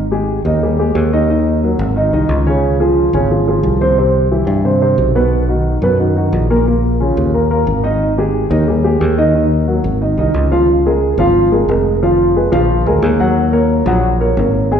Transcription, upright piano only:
0.11 0.39 G#3 medium
0.11 0.39 G4 medium
0.11 0.39 G#4 medium
0.46 0.59 D#3 medium
0.46 0.59 D#4 medium
0.46 0.59 D#5 medium
0.63 0.76 G3 medium
0.63 0.76 G4 medium
0.63 0.76 G#4 medium
0.79 1.06 G#3 medium
0.79 1.06 G4 medium
0.79 1.07 G#4 medium
1.13 1.26 D#3 medium
1.13 1.26 D#4 medium
1.13 1.26 D#5 medium
1.30 1.57 D#3 medium
1.30 1.57 D#4 medium
1.30 1.57 D#5 medium
1.63 1.90 F#3 medium
1.63 1.91 F#4 medium
1.63 1.91 A#4 medium
1.96 2.10 D#3 medium
1.96 2.10 D#4 medium
1.96 2.10 D#5 medium
2.13 2.40 D#3 medium
2.13 2.40 D#4 medium
2.13 2.41 D#5 medium
2.47 2.74 C#3 medium
2.47 2.74 C#4 medium
2.47 2.74 C#5 medium
2.80 3.07 F3 medium
2.80 3.08 F4 medium
2.80 3.08 G#4 medium
3.14 3.27 C#3 medium
3.14 3.28 C#4 medium
3.14 3.28 C#5 medium
3.31 3.44 F3 medium
3.31 3.44 F4 medium
3.31 3.44 G#4 medium
3.48 3.75 F3 medium
3.48 3.75 F4 medium
3.48 3.75 G#4 medium
3.81 3.95 C3 medium
3.81 3.95 C4 medium
3.81 3.95 C5 medium
3.98 4.25 C3 medium
3.98 4.25 C4 medium
3.98 4.26 C5 medium
4.31 4.59 E3 medium
4.31 4.59 E4 medium
4.31 4.59 G4 medium
4.64 4.78 C3 medium
4.64 4.79 C4 medium
4.64 4.79 C5 medium
4.81 5.09 C3 medium
4.81 5.09 C4 medium
4.81 5.09 C5 medium
5.15 5.43 B2 medium
5.15 5.43 B3 medium
5.15 5.43 B4 medium
5.49 5.76 D#3 medium
5.49 5.76 D#4 medium
5.49 5.76 F#4 medium
5.83 5.96 B2 medium
5.83 5.96 B3 medium
5.83 5.97 B4 medium
6.00 6.13 D#3 medium
6.00 6.13 D#4 medium
6.00 6.13 F#4 medium
6.16 6.44 D#3 medium
6.16 6.44 D#4 medium
6.16 6.44 F#4 medium
6.50 6.63 A#2 medium
6.50 6.64 A#3 medium
6.50 6.64 A#4 medium
6.67 6.94 A#2 medium
6.67 6.94 A#3 medium
6.67 6.94 A#4 medium
7.00 7.27 C#3 medium
7.00 7.28 C#4 medium
7.00 7.28 F4 medium
7.34 7.47 A#2 medium
7.34 7.47 A#3 medium
7.34 7.47 A#4 medium
7.51 7.78 A#2 medium
7.51 7.78 A#3 medium
7.51 7.78 A#4 medium
7.83 8.11 D#3 medium
7.83 8.11 D#4 medium
7.83 8.11 D#5 medium
8.18 8.45 G#3 medium
8.18 8.45 G4 medium
8.18 8.45 G#4 medium
8.50 8.64 D#3 medium
8.50 8.64 D#4 medium
8.50 8.64 D#5 medium
8.68 8.81 G3 medium
8.68 8.81 G4 medium
8.68 8.82 G#4 medium
8.84 9.12 G#3 medium
8.84 9.12 G4 medium
8.84 9.12 G#4 medium
9.18 9.31 D#3 medium
9.18 9.32 D#4 medium
9.18 9.32 D#5 medium
9.34 9.62 D#3 medium
9.34 9.62 D#4 medium
9.34 9.62 D#5 medium
9.68 9.95 F#3 medium
9.68 9.95 F#4 medium
9.68 9.96 A#4 medium
10.01 10.15 D#3 medium
10.01 10.15 D#4 medium
10.01 10.15 D#5 medium
10.18 10.46 D#3 medium
10.18 10.46 D#4 medium
10.18 10.46 D#5 medium
10.51 10.65 F3 medium
10.51 10.65 F4 medium
10.51 10.66 F5 medium
10.86 11.13 G#3 medium
10.86 11.13 G#4 medium
10.86 11.13 A#4 medium
11.19 11.46 F3 medium
11.19 11.46 F4 medium
11.19 11.47 F5 medium
11.52 11.66 G#3 medium
11.52 11.66 G#4 medium
11.52 11.66 A#4 medium
11.69 11.97 G#3 medium
11.69 11.97 G#4 medium
11.69 11.97 A#4 medium
12.03 12.30 F3 medium
12.03 12.30 F4 medium
12.03 12.30 F5 medium
12.36 12.50 G#3 medium
12.36 12.50 G#4 medium
12.36 12.50 B4 medium
12.52 12.80 F3 medium
12.52 12.80 F4 medium
12.52 12.80 F5 medium
12.86 13.00 G#3 medium
12.86 13.00 G#4 medium
12.86 13.00 A#4 medium
13.03 13.17 G#3 medium
13.03 13.17 G#4 medium
13.03 13.17 A#4 medium
13.19 13.47 F#3 medium
13.19 13.47 F#4 medium
13.19 13.47 F#5 medium
13.53 13.81 A#3 medium
13.53 13.81 A#4 medium
13.53 13.81 C#5 medium
13.87 14.14 F#3 medium
13.87 14.14 F#4 medium
13.87 14.15 F#5 medium
14.21 14.34 A#3 medium
14.21 14.34 A#4 medium
14.21 14.35 C#5 medium
14.38 14.65 A#3 medium
14.38 14.65 A#4 medium
14.38 14.65 C#5 medium
14.71 14.80 G#3 medium
14.71 14.80 G#4 medium
14.71 14.80 G#5 medium

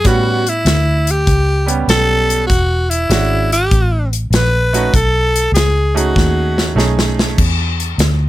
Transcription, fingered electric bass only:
0.04 0.64 A2 medium
0.65 1.25 D2 medium
1.27 1.86 C#2 medium
1.88 2.47 B1 medium
2.49 3.08 E1 medium
3.10 3.69 G#1 medium
3.72 4.30 A1 medium
4.30 4.91 A#1 medium
4.94 5.51 B1 medium
5.52 6.12 C#2 medium
6.16 6.75 D#2 medium
6.75 7.35 B1 medium
7.38 7.97 E2 medium
7.98 8.28 D2 medium

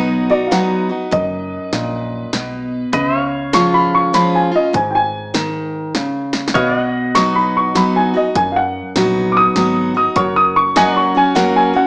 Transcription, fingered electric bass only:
0.00 0.67 B1 medium
1.12 1.58 F#1 medium
1.73 2.24 A#1 medium
2.33 2.85 B1 medium
2.93 4.29 C#2 medium
4.74 6.10 G#1 medium
6.55 7.91 B1 medium
8.35 8.81 F#2 medium
8.95 9.47 A#1 medium
9.56 10.07 G#1 medium
10.16 11.51 F#1 medium

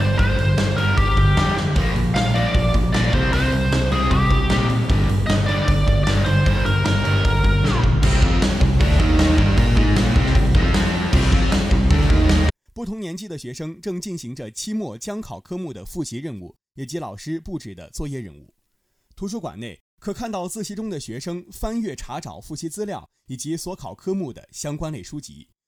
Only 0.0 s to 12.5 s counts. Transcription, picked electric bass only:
0.00 0.14 G1 medium
0.19 0.35 G1 loud
0.38 0.53 G1 medium
0.58 0.73 G1 medium
0.77 0.93 G1 medium
0.98 1.13 G1 loud
1.17 1.33 G1 medium
1.36 1.67 F2 medium
1.76 1.91 A#1 loud
1.95 2.11 A#1 medium
2.15 2.46 A#1 medium
2.55 2.70 A#1 medium
2.74 2.89 A#1 medium
2.94 3.09 A#1 medium
3.13 3.28 C2 medium
3.32 3.48 C2 loud
3.52 3.67 C2 medium
3.71 3.87 C2 medium
3.91 4.06 C2 medium
4.11 4.26 C2 loud
4.31 4.46 C2 medium
4.51 4.81 A#2 medium
4.90 5.05 G1 medium
5.08 5.24 G1 medium
5.29 5.59 G1 medium
5.68 5.83 G1 loud
5.88 6.03 G1 medium
6.07 6.22 G1 medium
6.27 6.42 G1 medium
6.47 6.62 G1 loud
6.66 6.81 G1 medium
6.86 7.01 G1 medium
7.06 7.21 G1 medium
7.25 7.40 G1 loud
7.45 7.60 G1 medium
7.64 7.94 A#1 medium
8.03 8.21 C2 loud
8.23 8.40 F2 loud
8.43 muted picked electric bass stroke soft
8.62 8.79 C2 medium
8.80 8.98 D2 loud
9.00 9.36 D#2 loud
9.38 9.57 G2 loud
9.58 9.76 A#2 loud
9.77 9.95 G#2 loud
9.96 10.15 A#1 medium
10.16 10.34 C2 loud
10.35 10.54 C2 medium
10.55 11.09 F2 medium
11.13 11.31 C2 loud
11.32 11.51 F2 loud
11.52 muted picked electric bass stroke soft
11.72 11.90 C2 medium
11.91 12.09 D2 loud
12.10 12.46 D#2 loud

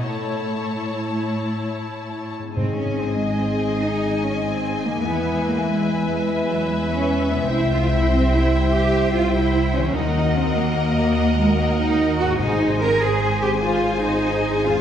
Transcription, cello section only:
0.05 2.36 A2 soft
2.56 2.76 C4 medium
2.77 2.98 C#4 soft
2.98 3.19 C4 medium
3.19 3.39 G#3 medium
3.39 3.81 C4 medium
3.81 4.23 D#4 medium
4.23 4.43 C#4 soft
4.43 4.83 C4 medium
4.85 5.05 A#3 medium
5.05 5.46 B3 medium
5.46 5.67 A#3 medium
5.67 6.07 G#3 medium
6.08 6.48 G#3 medium
6.48 6.69 F#3 medium
6.69 6.89 G#3 soft
6.90 7.30 C#4 medium
7.31 7.51 B3 medium
7.51 7.71 E4 medium
7.73 7.92 F4 medium
7.93 8.12 E4 medium
8.14 8.33 C4 medium
8.34 8.74 E4 medium
8.74 9.14 G4 medium
9.15 9.34 F4 medium
9.35 9.75 E4 medium
9.75 9.96 C#4 medium
9.95 10.36 D#4 medium
10.35 10.56 C4 medium
10.55 10.96 A#3 medium
10.97 11.37 A#3 medium
11.37 11.58 G#3 medium
11.57 11.78 A#3 medium
11.79 12.19 D#4 medium
12.19 12.39 F#4 medium
12.39 12.80 D#4 medium
12.81 13.01 A#4 medium
13.02 13.42 G#4 medium
13.41 13.49 G4 medium
13.63 14.03 F4 medium
14.03 14.63 D#4 medium
14.65 14.80 F4 medium

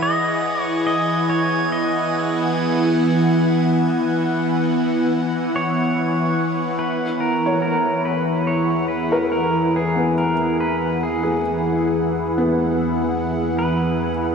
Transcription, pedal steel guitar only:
0.02 0.61 D#5 medium
0.61 0.85 C#5 medium
0.87 1.29 D#5 medium
1.30 1.72 C#5 medium
1.72 5.92 D#5 medium
5.56 6.86 C#5 medium
6.79 7.20 B4 medium
7.20 7.61 A#4 medium
7.62 8.05 A#4 medium
8.05 8.47 B4 medium
8.47 8.88 C#5 medium
8.88 9.31 B4 medium
9.32 9.77 A#4 medium
9.76 10.21 G#4 medium
10.18 10.60 A#4 medium
10.60 11.05 B4 medium
11.03 12.27 G#4 medium
13.59 14.35 B4 medium

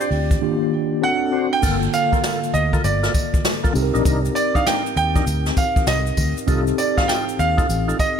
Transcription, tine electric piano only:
0.00 0.39 C4 medium
0.00 0.40 D4 medium
0.00 0.40 F4 medium
0.00 0.41 G4 medium
0.41 1.02 D#3 medium
0.41 1.02 A#3 medium
0.41 1.01 D4 medium
0.41 1.03 F4 medium
0.41 1.03 G4 medium
1.02 1.63 C4 medium
1.02 1.63 D4 medium
1.02 1.63 F#4 medium
1.02 1.63 A4 medium
1.62 3.71 D3 medium
1.62 3.71 A#3 medium
1.62 3.71 F4 medium
1.62 3.72 A4 medium
3.73 6.13 C4 medium
3.73 6.13 D#4 medium
3.73 6.14 G4 medium
3.73 3.84 A4 medium
3.82 6.17 A#4 medium
6.47 8.19 C4 medium
6.47 8.19 D#4 medium
6.47 8.19 G4 medium
6.47 8.19 A4 medium

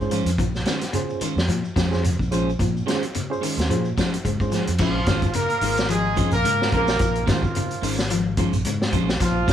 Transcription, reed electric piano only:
0.00 0.28 C#4 medium
0.00 0.29 F4 medium
0.00 0.29 G#4 medium
0.00 0.29 C5 medium
0.94 1.24 C#4 medium
0.94 1.25 F4 medium
0.94 1.25 G#4 medium
0.94 1.25 C5 medium
1.91 2.03 C#4 medium
1.91 2.03 F4 medium
1.91 2.03 G#4 medium
1.91 2.04 C5 medium
2.31 2.50 C#4 medium
2.31 2.50 F4 medium
2.31 2.50 G#4 medium
2.31 2.50 C5 medium
2.87 3.01 C#4 medium
2.87 3.01 F4 medium
2.87 3.01 G#4 medium
2.87 3.02 C5 medium
3.30 3.41 C#4 medium
3.30 3.42 F4 medium
3.30 3.42 G#4 medium
3.30 3.42 C5 medium
3.69 3.88 C#4 medium
3.69 3.88 F4 medium
3.69 3.88 G#4 medium
3.69 3.88 C5 medium
4.24 4.29 G#4 medium
4.24 4.30 C5 medium
4.41 4.70 C#4 medium
4.41 4.70 F4 medium
4.41 4.70 G#4 medium
4.41 4.71 C5 medium

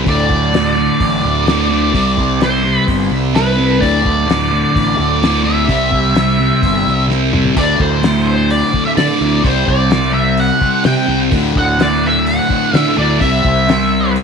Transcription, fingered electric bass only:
0.07 0.88 D2 medium
1.00 1.21 A1 medium
1.24 1.94 D2 medium
1.94 2.76 C2 medium
2.88 3.08 G1 medium
3.11 3.82 C2 medium
3.82 4.64 D2 medium
4.76 4.96 A1 medium
4.99 5.69 D2 medium
5.69 6.51 C2 medium
6.63 6.83 G1 medium
6.86 7.47 C2 medium
7.57 7.77 D2 medium
7.80 8.62 D2 medium
8.97 9.07 D3 loud
9.21 9.41 D2 medium
9.44 9.65 C2 medium
9.68 10.50 C2 medium
10.85 10.95 C3 medium
11.08 11.29 C2 medium
11.32 11.53 D2 medium
11.56 12.38 D2 medium
12.74 12.84 D3 medium
12.97 13.18 D2 medium
13.21 13.42 C2 loud
13.45 14.23 C2 medium

